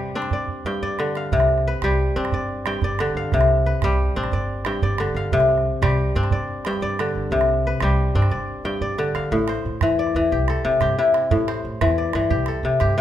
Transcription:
0.00 0.37 C3 medium
0.00 0.37 G3 medium
0.00 1.24 G4 medium
0.00 0.21 B4 medium
0.00 0.16 F5 medium
0.15 1.73 C4 medium
0.15 1.84 D4 medium
0.22 calabash click medium
0.31 0.82 D5 medium
0.31 calabash thump medium
0.48 calabash thump soft
0.65 1.38 G2 medium
0.65 1.59 G5 medium
0.65 calabash thump soft
0.82 1.93 D5 medium
0.82 calabash thump soft
0.99 1.38 D3 medium
0.99 calabash click medium
1.15 2.17 F5 medium
1.15 calabash click medium
1.32 1.70 C2 medium
1.32 2.38 C3 medium
1.32 calabash thump medium
1.32 calabash click soft
1.40 calabash click soft
1.48 calabash click soft
1.58 calabash click soft
1.67 2.22 B4 medium
1.82 2.08 C2 medium
1.82 2.38 G3 medium
1.82 3.25 G4 medium
1.82 calabash thump medium
1.82 calabash click medium
2.16 2.29 G2 medium
2.16 3.72 C4 medium
2.16 3.84 D4 medium
2.16 calabash click soft
2.25 calabash click medium
2.32 2.71 G1 medium
2.32 2.84 D5 medium
2.32 calabash thump medium
2.41 calabash click soft
2.66 3.38 G2 medium
2.66 3.60 G5 medium
2.66 calabash click medium
2.82 3.08 G1 medium
2.82 3.95 D5 medium
2.82 calabash thump medium
2.91 calabash click soft
2.99 3.38 D3 medium
2.99 calabash click medium
3.15 3.28 G1 medium
3.15 4.17 F5 medium
3.32 3.71 C2 medium
3.32 4.38 C3 medium
3.32 calabash thump medium
3.32 calabash click soft
3.41 calabash click soft
3.48 calabash click soft
3.57 calabash click soft
3.66 4.22 B4 medium
3.82 4.08 C2 loud
3.82 4.38 G3 medium
3.82 5.26 G4 medium
3.82 calabash thump medium
3.82 calabash click medium
4.16 4.29 A1 loud
4.16 5.96 C4 medium
4.16 5.85 D4 medium
4.16 calabash click soft
4.24 calabash click soft
4.32 4.70 G1 medium
4.32 4.83 D5 medium
4.32 calabash thump medium
4.40 calabash click soft
4.65 5.38 G2 medium
4.65 5.60 G5 medium
4.65 calabash click medium
4.82 5.08 G1 loud
4.82 5.94 D5 medium
4.82 calabash thump medium
4.91 calabash click soft
4.98 5.38 D3 medium
4.98 calabash click medium
5.14 5.28 G1 medium
5.14 6.16 F5 medium
5.32 5.70 C2 medium
5.32 6.37 C3 medium
5.32 calabash thump medium
5.32 calabash click soft
5.40 calabash click soft
5.49 calabash click soft
5.58 calabash click soft
5.82 6.07 C2 loud
5.82 6.37 G3 medium
5.82 7.24 G4 medium
5.82 calabash thump medium
5.82 calabash click medium
6.15 6.28 G2 loud
6.15 7.73 C4 medium
6.15 7.84 D4 medium
6.15 calabash click soft
6.24 calabash click medium
6.31 6.70 G1 medium
6.31 6.82 D5 medium
6.31 calabash thump medium
6.40 calabash click soft
6.65 7.37 G2 medium
6.65 7.59 G5 medium
6.65 calabash click medium
6.81 7.07 G1 medium
6.81 7.93 D5 medium
6.81 calabash thump medium
6.90 calabash click soft
6.99 7.37 D3 medium
6.99 calabash click medium
7.15 7.28 G1 medium
7.31 7.69 C2 medium
7.31 8.37 C3 medium
7.31 calabash thump medium
7.31 calabash click soft
7.41 calabash click medium
7.49 calabash click soft
7.65 8.21 B4 medium
7.65 calabash click soft
7.80 8.07 C2 medium
7.80 8.37 G3 medium
7.80 9.24 G4 medium
7.80 calabash thump medium
7.80 calabash click medium
8.15 8.28 G2 loud
8.15 9.95 C4 medium
8.15 9.84 D4 medium
8.22 calabash click soft
8.30 8.70 G1 medium
8.30 8.81 D5 medium
8.30 calabash thump medium
8.39 calabash click soft
8.48 calabash thump soft
8.64 9.37 G2 medium
8.64 9.58 G5 medium
8.64 calabash thump soft
8.81 9.07 G1 medium
8.81 9.92 D5 medium
8.81 calabash thump soft
8.98 9.37 D3 medium
8.98 calabash click soft
9.15 9.28 G1 medium
9.15 9.89 F5 medium
9.15 calabash click medium
9.31 9.57 A1 medium
9.31 10.37 A2 medium
9.31 calabash thump medium
9.48 10.68 C5 medium
9.48 calabash click medium
9.65 9.78 A2 medium
9.81 10.08 E2 medium
9.81 10.15 E3 medium
9.81 calabash thump medium
9.81 calabash click medium
9.99 11.10 D5 medium
10.07 calabash click soft
10.15 10.33 E2 medium
10.15 10.37 E3 medium
10.31 10.57 C2 medium
10.31 10.81 G4 medium
10.31 calabash thump medium
10.48 11.81 A4 medium
10.48 calabash click medium
10.65 10.97 C3 medium
10.65 10.78 C3 medium
10.81 10.94 G2 medium
10.81 12.23 G4 medium
10.81 calabash thump medium
10.81 calabash click medium
10.98 11.36 C3 medium
10.98 12.55 E4 medium
11.14 calabash click medium
11.31 11.57 A1 medium
11.31 12.36 A2 medium
11.31 calabash thump medium
11.48 12.67 C5 medium
11.48 calabash click medium
11.65 11.77 A2 medium
11.81 12.07 E2 medium
11.81 12.14 E3 medium
11.81 calabash thump medium
11.81 calabash click medium
11.98 13.01 D5 medium
12.06 calabash click soft
12.13 12.32 G2 medium
12.13 12.36 E3 medium
12.13 calabash click medium
12.30 12.56 C2 medium
12.30 12.80 G4 medium
12.30 calabash thump medium
12.46 13.01 A4 medium
12.46 calabash click medium
12.63 12.76 C3 medium
12.63 12.96 C3 medium
12.80 12.94 G2 medium
12.80 13.01 G4 medium
12.80 calabash thump medium
12.80 calabash click medium

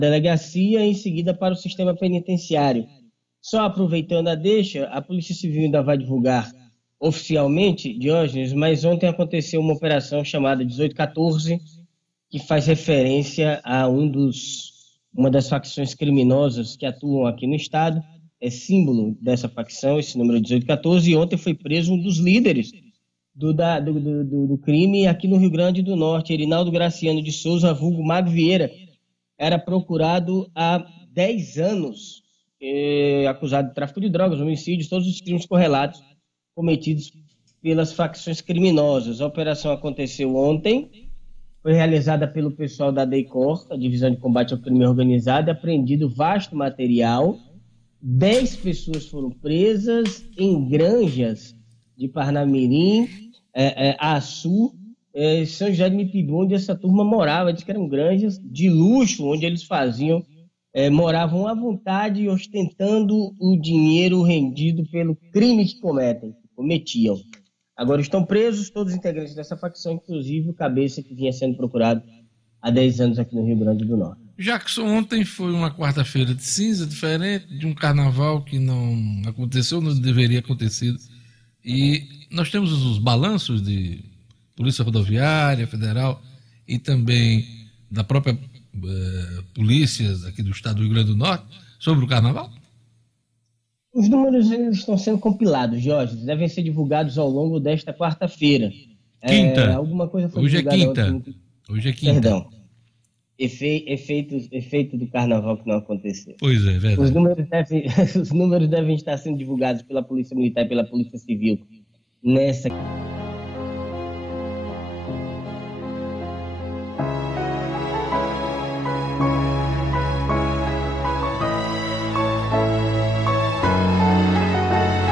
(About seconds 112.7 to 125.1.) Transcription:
112.70 114.64 F2 soft
112.70 116.73 F2 soft
112.70 113.91 F4 soft
112.70 115.79 F5 soft
112.80 113.40 C3 soft
112.80 113.18 G#3 soft
112.80 113.17 G#4 soft
112.80 113.19 C5 soft
113.17 113.55 F3 soft
113.17 113.78 G#3 soft
113.17 113.56 F4 soft
113.17 113.57 G#4 soft
113.55 113.93 G#3 soft
113.55 114.15 C4 soft
113.55 113.93 G#4 soft
113.55 113.94 C5 soft
113.92 114.28 F3 soft
113.92 114.53 F4 soft
113.92 114.28 F4 soft
113.92 114.29 G#4 soft
114.30 114.69 G#3 soft
114.30 114.91 C4 soft
114.30 114.69 G#4 soft
114.30 114.68 C5 soft
114.69 116.95 F2 soft
114.69 115.07 F3 soft
114.69 115.07 F4 soft
114.69 115.07 G#4 soft
115.06 115.68 C3 soft
115.06 115.44 G#3 soft
115.06 115.45 G#4 soft
115.06 115.44 C5 soft
115.44 115.80 F3 soft
115.44 116.06 G#3 soft
115.44 115.80 F4 soft
115.44 115.80 G#4 soft
115.82 116.21 G#3 soft
115.82 116.44 C4 soft
115.82 116.21 G#4 soft
115.82 116.21 C5 soft
116.20 116.59 F3 soft
116.20 116.83 F4 soft
116.20 116.60 F4 soft
116.20 116.60 G#4 soft
116.59 116.98 G#3 soft
116.59 116.98 C4 soft
116.59 116.98 G#4 soft
116.59 116.99 C5 soft
116.98 121.37 C#2 soft
116.98 119.18 C#2 medium
116.98 121.37 C#3 soft
116.98 119.18 C#3 soft
116.98 119.18 E3 soft
116.98 119.18 E4 medium
116.98 117.35 G#4 soft
116.98 119.18 C#5 soft
116.98 117.34 E5 medium
116.98 117.34 E5 soft
116.98 117.34 G#5 medium
117.36 117.72 F#4 soft
117.36 117.74 D#5 soft
117.36 117.72 F#5 medium
117.74 117.93 G#4 soft
117.74 117.93 E5 medium
117.74 117.92 G#5 medium
117.93 118.12 A4 soft
117.93 118.12 F#5 soft
117.93 118.11 A5 medium
118.12 119.18 G#3 soft
118.12 119.18 C#4 soft
118.12 119.18 E4 soft
118.12 118.82 B4 soft
118.12 118.84 G#5 medium
118.12 118.81 B5 medium
118.85 119.20 B4 soft
118.85 119.20 G#5 medium
118.85 119.19 B5 medium
119.19 121.36 C#2 soft
119.19 121.36 C#3 medium
119.19 120.28 E3 soft
119.19 120.28 E4 soft
119.19 120.28 C#5 soft
119.19 119.91 C#5 soft
119.19 119.93 G#5 medium
119.19 119.91 G#5 soft
119.19 119.90 C#6 medium
119.93 120.28 B4 medium
119.93 120.28 G#5 medium
119.93 120.27 B5 medium
120.29 121.38 E3 medium
120.29 121.36 G#3 soft
120.29 121.37 C#4 soft
120.29 121.37 E4 medium
120.29 121.39 E4 medium
120.29 120.65 C#5 medium
120.29 121.40 C#5 medium
120.29 120.66 G#5 medium
120.29 120.65 G#5 medium
120.29 120.64 C#6 medium
120.67 121.01 G#4 soft
120.67 121.04 E5 medium
120.67 121.01 G#5 medium
121.02 121.22 B4 soft
121.02 121.21 G#5 medium
121.02 121.21 B5 medium
121.21 121.40 C#5 soft
121.21 121.40 A5 medium
121.21 121.40 C#6 medium
121.39 123.58 A1 medium
121.39 123.62 A1 medium
121.39 123.62 A2 medium
121.39 123.58 A2 medium
121.39 122.50 E3 medium
121.39 122.50 E4 medium
121.39 122.50 C#5 medium
121.39 122.11 D#5 medium
121.39 122.14 B5 medium
121.39 122.11 D#6 medium
122.13 122.50 C#5 medium
122.13 122.50 A5 medium
122.13 122.50 C#6 medium
122.50 123.61 E3 medium
122.50 123.58 A3 medium
122.50 123.58 C#4 soft
122.50 123.60 E4 medium
122.50 123.59 E4 medium
122.50 123.22 A4 medium
122.50 123.60 C#5 medium
122.50 123.24 E5 medium
122.50 123.22 A5 medium
122.54 123.23 E5 medium
123.26 123.61 C#5 medium
123.26 123.62 A5 medium
123.26 123.60 C#6 medium
123.62 125.11 F#1 medium
123.62 125.11 F#2 medium
123.62 124.71 F#3 medium
123.62 124.70 D#4 medium
123.62 124.69 A4 medium
123.62 123.97 B4 medium
123.62 123.98 G#5 medium
123.62 123.96 B5 medium
123.98 124.33 A4 medium
123.98 124.34 F#5 medium
123.98 124.32 A5 medium
124.34 124.52 G#4 medium
124.34 124.52 E5 medium
124.34 124.52 G#5 medium
124.52 124.70 F#4 medium
124.52 124.70 D#5 medium
124.52 124.70 F#5 medium
124.70 125.11 F#3 medium
124.70 125.11 A3 medium
124.70 125.11 D#4 medium
124.70 125.11 F#4 medium
124.70 125.11 A4 medium
124.70 125.05 A4 medium
124.70 125.06 F#5 medium
124.70 125.05 A5 medium
124.74 125.05 F#5 medium
125.05 125.11 E5 medium
125.05 125.11 G#5 medium

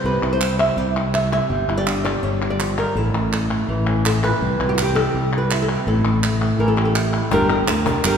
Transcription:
0.00 0.19 C2 medium
0.00 0.41 G3 medium
0.00 0.23 E4 soft
0.00 0.31 C5 medium
0.04 1.48 C3 medium
0.04 0.69 B4 medium
0.22 0.68 C2 medium
0.22 0.95 E4 soft
0.22 clap soft
0.33 0.59 C5 medium
0.41 0.76 G3 medium
0.41 clap medium
0.59 0.78 E5 medium
0.59 clap soft
0.77 1.38 C2 medium
0.77 1.48 G3 medium
0.77 1.13 D5 loud
0.96 1.48 E4 soft
0.96 clap soft
1.14 1.31 E5 medium
1.14 clap medium
1.33 1.77 E5 medium
1.33 clap soft
1.50 1.65 G1 medium
1.50 2.77 G3 medium
1.68 2.14 G1 medium
1.68 1.77 E4 soft
1.68 clap soft
1.77 2.41 G4 soft
1.77 2.03 D5 medium
1.87 2.94 D4 medium
1.87 clap medium
2.05 2.23 D5 medium
2.05 clap soft
2.23 2.84 G1 medium
2.23 2.59 D3 medium
2.23 2.50 C#5 medium
2.42 2.94 G4 soft
2.42 clap soft
2.50 2.77 D5 medium
2.60 2.78 F3 medium
2.60 clap medium
2.78 2.96 G3 medium
2.78 2.97 A#4 medium
2.78 clap soft
2.95 3.11 A1 medium
2.95 4.04 A2 medium
2.95 3.87 A4 medium
3.14 3.60 A1 medium
3.14 clap soft
3.32 4.39 A3 soft
3.32 clap medium
3.51 clap soft
3.68 4.30 A1 medium
3.68 4.77 E3 medium
3.87 4.39 C#4 soft
3.87 clap soft
4.05 4.23 A2 medium
4.05 4.24 A4 medium
4.05 clap medium
4.23 4.41 A#2 medium
4.23 4.95 B4 loud
4.23 clap soft
4.41 4.56 C2 medium
4.41 5.85 C3 medium
4.60 5.06 C2 medium
4.60 5.50 E4 soft
4.60 clap soft
4.69 4.74 G4 medium
4.74 5.13 G3 medium
4.74 4.82 F#4 medium
4.74 clap medium
4.82 5.32 G4 medium
4.95 5.37 A4 loud
4.95 clap soft
5.14 5.76 C2 medium
5.14 5.85 G3 medium
5.33 clap soft
5.38 5.62 B4 medium
5.51 5.68 E4 soft
5.51 clap medium
5.62 5.87 A4 medium
5.69 5.85 E4 soft
5.69 clap soft
5.75 5.87 G4 medium
5.87 6.02 A1 medium
5.87 7.32 A2 medium
5.87 6.67 A4 medium
6.05 6.51 A1 medium
6.05 clap soft
6.23 7.30 A3 medium
6.23 clap medium
6.42 6.95 E4 soft
6.42 clap soft
6.59 7.21 A1 medium
6.59 7.30 E3 medium
6.59 6.69 A#4 medium
6.68 6.84 A4 medium
6.77 7.22 G4 medium
6.77 clap soft
6.85 7.31 A4 medium
6.95 7.30 E4 soft
6.95 clap medium
7.13 clap soft
7.31 7.63 G1 medium
7.31 7.49 G3 medium
7.31 7.50 D4 medium
7.31 7.50 G4 medium
7.31 7.49 A#4 medium
7.31 cajon bass loud
7.31 cajon slap soft
7.31 clap soft
7.50 7.66 D4 soft
7.50 7.66 G4 medium
7.50 7.67 A#4 medium
7.50 clap medium
7.67 7.84 D2 medium
7.67 muted nylon-string guitar stroke medium
7.67 cajon slap loud
7.67 clap medium
7.85 8.04 D4 soft
7.85 8.04 G4 soft
7.85 8.03 A#4 medium
7.85 cajon bass medium
7.85 clap soft
8.04 8.17 G1 loud
8.04 8.17 G3 medium
8.04 8.17 D4 medium
8.04 8.17 G4 medium
8.04 8.17 A#4 medium
8.04 clap medium

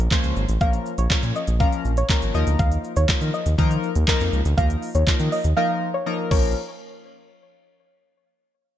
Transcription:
0.11 0.43 F3 medium
0.11 0.43 A#3 medium
0.11 0.43 C#4 medium
0.11 0.43 C5 loud
0.11 kick loud
0.11 clap loud
0.11 shaker medium
0.24 0.33 C#2 medium
0.24 closed hi-hat medium
0.24 shaker medium
0.36 0.45 G#1 medium
0.36 shaker medium
0.49 0.58 A1 medium
0.49 closed hi-hat medium
0.49 shaker medium
0.61 0.79 A#1 loud
0.61 0.92 F3 medium
0.61 0.92 A#3 medium
0.61 0.93 C#4 medium
0.61 0.93 A#4 medium
0.61 0.71 F5 loud
0.61 kick loud
0.61 shaker medium
0.73 closed hi-hat medium
0.73 shaker medium
0.86 shaker medium
0.98 1.07 A#1 loud
0.98 1.17 C#5 medium
0.98 closed hi-hat medium
0.98 shaker medium
1.10 1.16 A#2 soft
1.10 1.42 F3 medium
1.10 1.42 A#3 medium
1.10 1.42 C#4 medium
1.10 1.42 C#5 medium
1.10 kick loud
1.10 clap loud
1.10 shaker medium
1.23 1.32 A#2 loud
1.23 closed hi-hat medium
1.23 shaker medium
1.35 1.45 D#5 medium
1.35 shaker medium
1.47 1.66 A#1 medium
1.47 closed hi-hat medium
1.47 shaker medium
1.60 1.91 F3 medium
1.60 1.91 A#3 medium
1.60 1.92 C#4 medium
1.60 1.92 A#4 medium
1.60 1.70 F5 medium
1.60 kick loud
1.60 shaker medium
1.73 closed hi-hat medium
1.73 shaker medium
1.85 2.03 A#1 loud
1.85 shaker medium
1.97 2.07 C#5 medium
1.97 closed hi-hat medium
1.97 shaker medium
2.09 2.33 F3 medium
2.09 2.33 A#3 medium
2.09 2.34 C#4 medium
2.09 2.33 A#4 medium
2.09 kick loud
2.09 clap loud
2.09 shaker medium
2.22 2.31 G#1 medium
2.22 closed hi-hat medium
2.22 shaker medium
2.34 2.44 D#2 loud
2.34 2.94 F3 medium
2.34 2.94 A#3 medium
2.34 2.94 D#4 medium
2.34 2.94 A#4 medium
2.34 2.44 D#5 medium
2.34 shaker medium
2.47 2.56 D2 medium
2.47 closed hi-hat medium
2.47 shaker medium
2.59 2.78 D#2 loud
2.59 2.69 F5 loud
2.59 kick loud
2.59 shaker medium
2.72 closed hi-hat medium
2.72 shaker medium
2.84 shaker medium
2.96 3.06 D#2 loud
2.96 3.16 C#5 medium
2.96 closed hi-hat medium
2.96 shaker medium
3.08 3.14 D#3 soft
3.08 3.40 F3 medium
3.08 3.40 A#3 medium
3.08 3.40 D#4 medium
3.08 3.40 A#4 medium
3.08 kick loud
3.08 clap loud
3.08 shaker medium
3.21 3.30 D#3 medium
3.21 closed hi-hat medium
3.21 shaker medium
3.34 3.43 D#5 medium
3.34 shaker medium
3.46 3.55 D#2 medium
3.46 closed hi-hat medium
3.46 shaker medium
3.58 3.77 D#3 loud
3.58 3.90 F3 loud
3.58 3.90 A#3 medium
3.58 3.90 D#4 medium
3.58 3.90 A#4 loud
3.58 kick loud
3.58 shaker medium
3.71 closed hi-hat medium
3.71 shaker medium
3.83 shaker medium
3.96 4.05 D#2 loud
3.96 closed hi-hat medium
3.96 shaker medium
4.08 4.39 F3 medium
4.08 4.39 A#3 medium
4.08 4.39 D#4 medium
4.08 4.40 A#4 loud
4.08 kick loud
4.08 clap loud
4.08 shaker medium
4.20 4.30 F2 medium
4.20 closed hi-hat medium
4.20 shaker medium
4.33 4.42 C#2 medium
4.33 shaker medium
4.45 4.55 D2 medium
4.45 closed hi-hat medium
4.45 shaker medium
4.57 4.76 D#2 loud
4.57 4.89 F3 medium
4.57 4.89 A#3 medium
4.57 4.89 D#4 medium
4.57 4.89 A#4 medium
4.57 4.67 F5 loud
4.57 kick loud
4.57 shaker medium
4.70 closed hi-hat medium
4.70 shaker medium
4.82 open hi-hat medium
4.82 shaker medium
4.95 5.04 D#2 loud
4.95 5.14 C#5 medium
4.95 closed hi-hat medium
4.95 shaker medium
5.07 5.12 D#3 soft
5.07 5.38 F3 medium
5.07 5.39 A#3 medium
5.07 5.39 D#4 medium
5.07 5.39 A#4 medium
5.07 kick loud
5.07 clap loud
5.07 shaker medium
5.20 5.29 D#3 loud
5.20 closed hi-hat medium
5.20 shaker medium
5.32 5.42 D#5 medium
5.32 open hi-hat medium
5.32 shaker medium
5.44 5.54 D#2 medium
5.44 closed hi-hat medium
5.44 shaker medium
5.56 5.88 F3 medium
5.56 5.88 A#3 medium
5.56 5.88 D#4 medium
5.56 5.88 A#4 loud
5.56 5.66 F5 medium
5.94 6.04 C#5 medium
6.06 6.30 F3 medium
6.06 6.30 A#3 medium
6.06 6.31 D#4 medium
6.06 6.30 A#4 medium
6.31 6.54 A#1 loud
6.31 6.54 F3 medium
6.31 6.54 A#3 medium
6.31 6.54 C#4 medium
6.31 6.54 A#4 medium
6.31 6.54 C#5 medium
6.31 kick loud
6.31 crash medium

